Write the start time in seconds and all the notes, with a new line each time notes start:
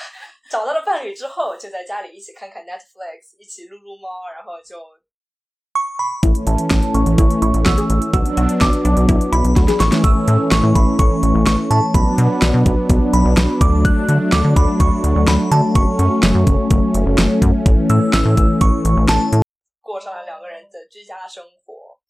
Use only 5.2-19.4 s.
5.75 C#6
5.99 B5
6.23 A1 E3 A3 C#4 E4, kick, closed hi-hat
6.35 closed hi-hat
6.47 A1 E4 A5, closed hi-hat
6.58 closed hi-hat
6.71 A1 C#4, kick, snare, closed hi-hat
6.82 closed hi-hat
6.94 A1 C#4 C#6, closed hi-hat
7.06 A1, closed hi-hat
7.18 A1 E4, kick, closed hi-hat
7.30 closed hi-hat
7.42 A1 E4 C#6, closed hi-hat
7.54 A1, closed hi-hat
7.66 B1 F#4 E6, kick, snare, closed hi-hat
7.78 G#4, closed hi-hat
7.90 A1, closed hi-hat
8.02 closed hi-hat
8.13 B1 F#3 B3 D4 F#4 E6, kick, closed hi-hat
8.26 closed hi-hat
8.37 B1 F#4, closed hi-hat
8.49 closed hi-hat
8.61 B1 D4 D6, kick, snare, closed hi-hat
8.73 closed hi-hat
8.85 B1 D4, closed hi-hat
8.97 B1, closed hi-hat
9.09 B1 E4, kick, closed hi-hat
9.21 closed hi-hat
9.32 B1 E4 B5, closed hi-hat
9.44 B1, closed hi-hat
9.56 D2 F#4, kick, snare, closed hi-hat
9.68 G#4, snare, closed hi-hat
9.80 A1 E3 A3 C#4 C#6, snare, closed hi-hat
9.92 snare, closed hi-hat
10.04 A1 E3 A3 C#4 E6, kick, closed hi-hat
10.28 A2, closed hi-hat
10.51 A1 C#6, snare, closed hi-hat
10.63 A2
10.75 A1 B5, kick, closed hi-hat
10.99 A1 C#6, kick, closed hi-hat
11.23 A1, closed hi-hat
11.35 A1
11.47 A1 C#6, snare, closed hi-hat
11.71 A2 A5, closed hi-hat
11.94 B1 F#3 B3 D4 B5, kick, closed hi-hat
12.18 B2, closed hi-hat
12.42 B1, snare, closed hi-hat
12.54 B2
12.66 B1, kick, closed hi-hat
12.89 B1, kick, closed hi-hat
13.13 B1 B5, closed hi-hat
13.25 B1
13.37 B1, snare, closed hi-hat
13.61 D2 A3 D6, kick, closed hi-hat
13.85 F#6, kick, closed hi-hat
14.09 D3, closed hi-hat
14.32 D2 D6, snare, closed hi-hat
14.44 D3
14.56 D2 B5, kick, closed hi-hat
14.80 D2 C#6, kick, closed hi-hat
15.04 D2, closed hi-hat
15.16 D2
15.28 D2 B5, snare, closed hi-hat
15.51 D3 A5, closed hi-hat
15.75 F#1 C#4 C#6, kick, closed hi-hat
15.99 F#2, closed hi-hat
16.23 F#1, snare, closed hi-hat
16.35 F#2
16.47 F#1, kick, closed hi-hat
16.70 F#1, kick, closed hi-hat
16.94 F#1, closed hi-hat
17.06 F#1
17.18 F#1, snare, closed hi-hat
17.42 F#2, kick, closed hi-hat
17.66 A1 E3, kick, closed hi-hat
17.90 A2 E6, closed hi-hat
18.13 A1 E6, snare, closed hi-hat
18.25 A2
18.37 A1, kick, closed hi-hat
18.61 A1 C#6, kick, closed hi-hat
18.85 A1, closed hi-hat
18.97 A1
19.09 A1 A5, snare, closed hi-hat
19.33 A2, closed hi-hat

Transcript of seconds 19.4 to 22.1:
过上了两个人的居家生活。